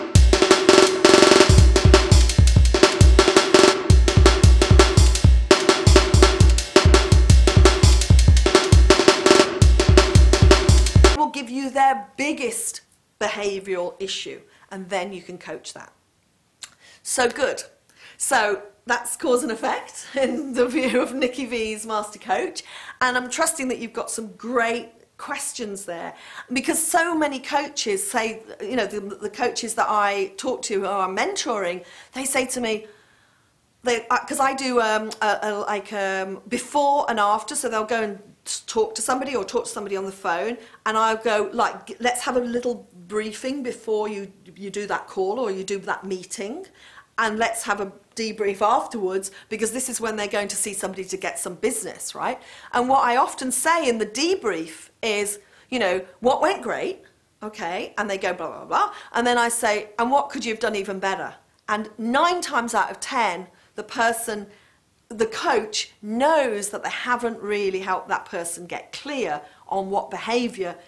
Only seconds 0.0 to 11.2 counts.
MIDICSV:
0, 0, Header, 1, 2, 480
1, 0, Start_track
1, 0, Tempo, 357143
1, 204, Time_signature, 4, 2, 24, 8
1, 14994, End_track
2, 0, Start_track
2, 0, Title_t, "Drums"
2, 205, Note_on_c, 9, 51, 97
2, 206, Note_on_c, 9, 36, 115
2, 339, Note_off_c, 9, 51, 0
2, 340, Note_off_c, 9, 36, 0
2, 444, Note_on_c, 9, 38, 57
2, 444, Note_on_c, 9, 51, 72
2, 565, Note_off_c, 9, 38, 0
2, 565, Note_on_c, 9, 38, 57
2, 578, Note_off_c, 9, 51, 0
2, 683, Note_off_c, 9, 38, 0
2, 683, Note_on_c, 9, 38, 112
2, 683, Note_on_c, 9, 51, 87
2, 817, Note_off_c, 9, 38, 0
2, 817, Note_off_c, 9, 51, 0
2, 924, Note_on_c, 9, 38, 92
2, 924, Note_on_c, 9, 51, 69
2, 984, Note_off_c, 9, 38, 0
2, 984, Note_off_c, 9, 51, 0
2, 984, Note_on_c, 9, 38, 98
2, 984, Note_on_c, 9, 51, 70
2, 1046, Note_off_c, 9, 38, 0
2, 1046, Note_off_c, 9, 51, 0
2, 1046, Note_on_c, 9, 38, 90
2, 1046, Note_on_c, 9, 51, 69
2, 1106, Note_off_c, 9, 38, 0
2, 1106, Note_off_c, 9, 51, 0
2, 1106, Note_on_c, 9, 38, 90
2, 1106, Note_on_c, 9, 51, 66
2, 1165, Note_off_c, 9, 51, 0
2, 1165, Note_on_c, 9, 51, 94
2, 1241, Note_off_c, 9, 38, 0
2, 1299, Note_off_c, 9, 51, 0
2, 1405, Note_on_c, 9, 38, 91
2, 1405, Note_on_c, 9, 51, 69
2, 1466, Note_off_c, 9, 38, 0
2, 1466, Note_off_c, 9, 51, 0
2, 1466, Note_on_c, 9, 38, 90
2, 1466, Note_on_c, 9, 51, 70
2, 1526, Note_off_c, 9, 38, 0
2, 1526, Note_off_c, 9, 51, 0
2, 1526, Note_on_c, 9, 38, 93
2, 1526, Note_on_c, 9, 51, 70
2, 1585, Note_off_c, 9, 38, 0
2, 1585, Note_off_c, 9, 51, 0
2, 1585, Note_on_c, 9, 38, 88
2, 1585, Note_on_c, 9, 51, 71
2, 1643, Note_off_c, 9, 38, 0
2, 1643, Note_off_c, 9, 51, 0
2, 1643, Note_on_c, 9, 38, 90
2, 1643, Note_on_c, 9, 51, 69
2, 1705, Note_off_c, 9, 38, 0
2, 1705, Note_off_c, 9, 51, 0
2, 1705, Note_on_c, 9, 38, 88
2, 1705, Note_on_c, 9, 51, 67
2, 1764, Note_off_c, 9, 38, 0
2, 1764, Note_off_c, 9, 51, 0
2, 1764, Note_on_c, 9, 38, 89
2, 1764, Note_on_c, 9, 51, 66
2, 1824, Note_off_c, 9, 38, 0
2, 1824, Note_off_c, 9, 51, 0
2, 1824, Note_on_c, 9, 38, 89
2, 1824, Note_on_c, 9, 51, 66
2, 1885, Note_off_c, 9, 38, 0
2, 1885, Note_off_c, 9, 51, 0
2, 1885, Note_on_c, 9, 38, 102
2, 1885, Note_on_c, 9, 51, 75
2, 2007, Note_on_c, 9, 36, 89
2, 2008, Note_on_c, 9, 46, 74
2, 2019, Note_off_c, 9, 38, 0
2, 2019, Note_off_c, 9, 51, 0
2, 2125, Note_off_c, 9, 36, 0
2, 2125, Note_on_c, 9, 36, 117
2, 2125, Note_on_c, 9, 51, 89
2, 2142, Note_off_c, 9, 46, 0
2, 2259, Note_off_c, 9, 36, 0
2, 2260, Note_off_c, 9, 51, 0
2, 2364, Note_on_c, 9, 38, 52
2, 2364, Note_on_c, 9, 51, 67
2, 2487, Note_on_c, 9, 36, 96
2, 2499, Note_off_c, 9, 38, 0
2, 2499, Note_off_c, 9, 51, 0
2, 2604, Note_on_c, 9, 38, 116
2, 2604, Note_on_c, 9, 51, 90
2, 2621, Note_off_c, 9, 36, 0
2, 2738, Note_off_c, 9, 38, 0
2, 2738, Note_off_c, 9, 51, 0
2, 2844, Note_on_c, 9, 36, 103
2, 2844, Note_on_c, 9, 46, 86
2, 2967, Note_on_c, 9, 51, 44
2, 2978, Note_off_c, 9, 36, 0
2, 2978, Note_off_c, 9, 46, 0
2, 3083, Note_off_c, 9, 51, 0
2, 3083, Note_on_c, 9, 51, 97
2, 3206, Note_on_c, 9, 36, 94
2, 3218, Note_off_c, 9, 51, 0
2, 3322, Note_on_c, 9, 51, 80
2, 3340, Note_off_c, 9, 36, 0
2, 3445, Note_on_c, 9, 36, 87
2, 3457, Note_off_c, 9, 51, 0
2, 3563, Note_on_c, 9, 51, 64
2, 3579, Note_off_c, 9, 36, 0
2, 3687, Note_on_c, 9, 38, 46
2, 3698, Note_off_c, 9, 51, 0
2, 3804, Note_off_c, 9, 38, 0
2, 3804, Note_on_c, 9, 38, 102
2, 3804, Note_on_c, 9, 51, 74
2, 3925, Note_off_c, 9, 51, 0
2, 3925, Note_on_c, 9, 51, 43
2, 3938, Note_off_c, 9, 38, 0
2, 4041, Note_off_c, 9, 51, 0
2, 4041, Note_on_c, 9, 51, 95
2, 4042, Note_on_c, 9, 36, 120
2, 4175, Note_off_c, 9, 51, 0
2, 4176, Note_off_c, 9, 36, 0
2, 4284, Note_on_c, 9, 38, 111
2, 4284, Note_on_c, 9, 51, 78
2, 4406, Note_off_c, 9, 38, 0
2, 4406, Note_on_c, 9, 38, 59
2, 4419, Note_off_c, 9, 51, 0
2, 4523, Note_off_c, 9, 38, 0
2, 4523, Note_on_c, 9, 38, 115
2, 4523, Note_on_c, 9, 51, 89
2, 4657, Note_off_c, 9, 38, 0
2, 4657, Note_off_c, 9, 51, 0
2, 4763, Note_on_c, 9, 38, 96
2, 4763, Note_on_c, 9, 51, 75
2, 4823, Note_off_c, 9, 38, 0
2, 4823, Note_off_c, 9, 51, 0
2, 4823, Note_on_c, 9, 38, 99
2, 4823, Note_on_c, 9, 51, 72
2, 4884, Note_off_c, 9, 38, 0
2, 4884, Note_off_c, 9, 51, 0
2, 4884, Note_on_c, 9, 38, 90
2, 4884, Note_on_c, 9, 51, 67
2, 4943, Note_off_c, 9, 38, 0
2, 4943, Note_off_c, 9, 51, 0
2, 4943, Note_on_c, 9, 38, 89
2, 4943, Note_on_c, 9, 51, 68
2, 5077, Note_off_c, 9, 38, 0
2, 5077, Note_off_c, 9, 51, 0
2, 5241, Note_on_c, 9, 36, 101
2, 5241, Note_on_c, 9, 51, 79
2, 5375, Note_off_c, 9, 51, 0
2, 5376, Note_off_c, 9, 36, 0
2, 5483, Note_on_c, 9, 38, 43
2, 5483, Note_on_c, 9, 51, 63
2, 5604, Note_on_c, 9, 36, 90
2, 5617, Note_off_c, 9, 38, 0
2, 5617, Note_off_c, 9, 51, 0
2, 5722, Note_on_c, 9, 38, 99
2, 5722, Note_on_c, 9, 51, 75
2, 5738, Note_off_c, 9, 36, 0
2, 5856, Note_off_c, 9, 38, 0
2, 5856, Note_off_c, 9, 51, 0
2, 5960, Note_on_c, 9, 51, 93
2, 5962, Note_on_c, 9, 36, 119
2, 6094, Note_off_c, 9, 51, 0
2, 6097, Note_off_c, 9, 36, 0
2, 6204, Note_on_c, 9, 38, 51
2, 6204, Note_on_c, 9, 51, 71
2, 6326, Note_on_c, 9, 36, 96
2, 6338, Note_off_c, 9, 38, 0
2, 6338, Note_off_c, 9, 51, 0
2, 6442, Note_on_c, 9, 38, 123
2, 6442, Note_on_c, 9, 51, 93
2, 6460, Note_off_c, 9, 36, 0
2, 6577, Note_off_c, 9, 38, 0
2, 6577, Note_off_c, 9, 51, 0
2, 6683, Note_on_c, 9, 46, 86
2, 6684, Note_on_c, 9, 36, 99
2, 6805, Note_on_c, 9, 51, 44
2, 6817, Note_off_c, 9, 46, 0
2, 6818, Note_off_c, 9, 36, 0
2, 6923, Note_off_c, 9, 51, 0
2, 6923, Note_on_c, 9, 51, 90
2, 7048, Note_on_c, 9, 36, 94
2, 7057, Note_off_c, 9, 51, 0
2, 7182, Note_off_c, 9, 36, 0
2, 7404, Note_on_c, 9, 38, 114
2, 7404, Note_on_c, 9, 51, 93
2, 7530, Note_off_c, 9, 51, 0
2, 7530, Note_on_c, 9, 51, 45
2, 7539, Note_off_c, 9, 38, 0
2, 7647, Note_off_c, 9, 51, 0
2, 7647, Note_on_c, 9, 38, 102
2, 7647, Note_on_c, 9, 51, 79
2, 7781, Note_off_c, 9, 38, 0
2, 7781, Note_off_c, 9, 51, 0
2, 7886, Note_on_c, 9, 46, 78
2, 7887, Note_on_c, 9, 36, 93
2, 8008, Note_on_c, 9, 38, 103
2, 8008, Note_on_c, 9, 51, 75
2, 8020, Note_off_c, 9, 46, 0
2, 8021, Note_off_c, 9, 36, 0
2, 8143, Note_off_c, 9, 38, 0
2, 8143, Note_off_c, 9, 51, 0
2, 8250, Note_on_c, 9, 36, 87
2, 8250, Note_on_c, 9, 46, 74
2, 8366, Note_on_c, 9, 38, 114
2, 8366, Note_on_c, 9, 51, 89
2, 8384, Note_off_c, 9, 36, 0
2, 8384, Note_off_c, 9, 46, 0
2, 8501, Note_off_c, 9, 38, 0
2, 8501, Note_off_c, 9, 51, 0
2, 8606, Note_on_c, 9, 51, 70
2, 8607, Note_on_c, 9, 36, 98
2, 8730, Note_off_c, 9, 51, 0
2, 8730, Note_on_c, 9, 51, 43
2, 8742, Note_off_c, 9, 36, 0
2, 8846, Note_off_c, 9, 51, 0
2, 8846, Note_on_c, 9, 51, 89
2, 8980, Note_off_c, 9, 51, 0
2, 9086, Note_on_c, 9, 38, 106
2, 9086, Note_on_c, 9, 51, 82
2, 9210, Note_on_c, 9, 36, 83
2, 9220, Note_off_c, 9, 38, 0
2, 9220, Note_off_c, 9, 51, 0
2, 9327, Note_on_c, 9, 38, 102
2, 9327, Note_on_c, 9, 51, 77
2, 9344, Note_off_c, 9, 36, 0
2, 9462, Note_off_c, 9, 38, 0
2, 9462, Note_off_c, 9, 51, 0
2, 9568, Note_on_c, 9, 51, 80
2, 9569, Note_on_c, 9, 36, 92
2, 9702, Note_off_c, 9, 51, 0
2, 9703, Note_off_c, 9, 36, 0
2, 9807, Note_on_c, 9, 51, 94
2, 9808, Note_on_c, 9, 36, 112
2, 9941, Note_off_c, 9, 51, 0
2, 9943, Note_off_c, 9, 36, 0
2, 10046, Note_on_c, 9, 38, 52
2, 10046, Note_on_c, 9, 51, 74
2, 10170, Note_on_c, 9, 36, 98
2, 10180, Note_off_c, 9, 38, 0
2, 10180, Note_off_c, 9, 51, 0
2, 10286, Note_on_c, 9, 38, 114
2, 10286, Note_on_c, 9, 51, 94
2, 10304, Note_off_c, 9, 36, 0
2, 10420, Note_off_c, 9, 38, 0
2, 10420, Note_off_c, 9, 51, 0
2, 10526, Note_on_c, 9, 46, 85
2, 10527, Note_on_c, 9, 36, 97
2, 10649, Note_on_c, 9, 51, 44
2, 10661, Note_off_c, 9, 46, 0
2, 10662, Note_off_c, 9, 36, 0
2, 10769, Note_off_c, 9, 51, 0
2, 10769, Note_on_c, 9, 51, 93
2, 10889, Note_on_c, 9, 36, 98
2, 10904, Note_off_c, 9, 51, 0
2, 11005, Note_on_c, 9, 51, 85
2, 11024, Note_off_c, 9, 36, 0
2, 11128, Note_on_c, 9, 36, 83
2, 11139, Note_off_c, 9, 51, 0
2, 11244, Note_on_c, 9, 51, 60
2, 11262, Note_off_c, 9, 36, 0
2, 11371, Note_on_c, 9, 38, 46
2, 11379, Note_off_c, 9, 51, 0
2, 11488, Note_off_c, 9, 38, 0
2, 11488, Note_on_c, 9, 38, 103
2, 11488, Note_on_c, 9, 51, 77
2, 11609, Note_off_c, 9, 51, 0
2, 11609, Note_on_c, 9, 51, 40
2, 11623, Note_off_c, 9, 38, 0
2, 11725, Note_off_c, 9, 51, 0
2, 11725, Note_on_c, 9, 36, 109
2, 11725, Note_on_c, 9, 51, 96
2, 11859, Note_off_c, 9, 51, 0
2, 11860, Note_off_c, 9, 36, 0
2, 11965, Note_on_c, 9, 38, 109
2, 11965, Note_on_c, 9, 51, 84
2, 12088, Note_off_c, 9, 38, 0
2, 12088, Note_on_c, 9, 38, 60
2, 12099, Note_off_c, 9, 51, 0
2, 12204, Note_off_c, 9, 38, 0
2, 12204, Note_on_c, 9, 38, 118
2, 12204, Note_on_c, 9, 51, 90
2, 12338, Note_off_c, 9, 38, 0
2, 12338, Note_off_c, 9, 51, 0
2, 12447, Note_on_c, 9, 38, 91
2, 12447, Note_on_c, 9, 51, 72
2, 12507, Note_off_c, 9, 38, 0
2, 12507, Note_off_c, 9, 51, 0
2, 12507, Note_on_c, 9, 38, 94
2, 12507, Note_on_c, 9, 51, 74
2, 12568, Note_off_c, 9, 38, 0
2, 12568, Note_off_c, 9, 51, 0
2, 12568, Note_on_c, 9, 38, 89
2, 12568, Note_on_c, 9, 51, 66
2, 12627, Note_off_c, 9, 38, 0
2, 12627, Note_off_c, 9, 51, 0
2, 12627, Note_on_c, 9, 38, 90
2, 12627, Note_on_c, 9, 51, 66
2, 12761, Note_off_c, 9, 38, 0
2, 12761, Note_off_c, 9, 51, 0
2, 12925, Note_on_c, 9, 36, 103
2, 12925, Note_on_c, 9, 51, 82
2, 13059, Note_off_c, 9, 36, 0
2, 13059, Note_off_c, 9, 51, 0
2, 13165, Note_on_c, 9, 38, 47
2, 13165, Note_on_c, 9, 51, 59
2, 13287, Note_on_c, 9, 36, 85
2, 13299, Note_off_c, 9, 38, 0
2, 13299, Note_off_c, 9, 51, 0
2, 13405, Note_on_c, 9, 38, 104
2, 13405, Note_on_c, 9, 51, 75
2, 13421, Note_off_c, 9, 36, 0
2, 13540, Note_off_c, 9, 38, 0
2, 13540, Note_off_c, 9, 51, 0
2, 13643, Note_on_c, 9, 51, 94
2, 13645, Note_on_c, 9, 36, 119
2, 13778, Note_off_c, 9, 51, 0
2, 13779, Note_off_c, 9, 36, 0
2, 13886, Note_on_c, 9, 38, 52
2, 13886, Note_on_c, 9, 51, 74
2, 14007, Note_on_c, 9, 36, 100
2, 14020, Note_off_c, 9, 38, 0
2, 14020, Note_off_c, 9, 51, 0
2, 14125, Note_on_c, 9, 38, 120
2, 14125, Note_on_c, 9, 51, 92
2, 14141, Note_off_c, 9, 36, 0
2, 14259, Note_off_c, 9, 38, 0
2, 14259, Note_off_c, 9, 51, 0
2, 14363, Note_on_c, 9, 46, 83
2, 14365, Note_on_c, 9, 36, 104
2, 14485, Note_on_c, 9, 51, 44
2, 14497, Note_off_c, 9, 46, 0
2, 14499, Note_off_c, 9, 36, 0
2, 14601, Note_off_c, 9, 51, 0
2, 14601, Note_on_c, 9, 51, 93
2, 14726, Note_on_c, 9, 36, 101
2, 14736, Note_off_c, 9, 51, 0
2, 14843, Note_on_c, 9, 38, 111
2, 14843, Note_on_c, 9, 51, 81
2, 14860, Note_off_c, 9, 36, 0
2, 14978, Note_off_c, 9, 38, 0
2, 14978, Note_off_c, 9, 51, 0
2, 14994, End_track
0, 0, End_of_file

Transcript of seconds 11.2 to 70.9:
will give you their biggest behavioral issue and then you can coach that. So good. So that's cause and effect in the view of Nikki V's Master Coach. And I'm trusting that you've got some great questions there. Because so many coaches say, you know, the, the coaches that I talk to who are mentoring, they say to me, they because I do um, a, a, like um, before and after, so they'll go and talk to somebody or talk to somebody on the phone, and I'll go like, let's have a little briefing before you you do that call or you do that meeting, and let's have a debrief afterwards because this is when they're going to see somebody to get some business, right? And what I often say in the debrief is, you know, what went great, okay, and they go blah blah blah, and then I say, and what could you have done even better? And nine times out of ten, the person the coach knows that they haven't really helped that person get clear on what behavior